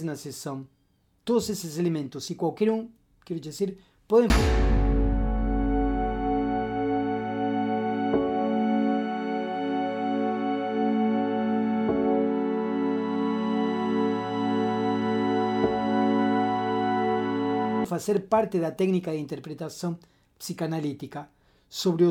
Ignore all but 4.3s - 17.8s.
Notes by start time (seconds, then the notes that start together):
Already playing: G#5
4.38 A3 C#4 F#4 C#5, impact
4.48 F#5
4.59 A4
8.13 A3 C#4 F#4
11.88 A3 C#4 F#4 F#5
11.98 B5
15.63 A3 C#4 F#4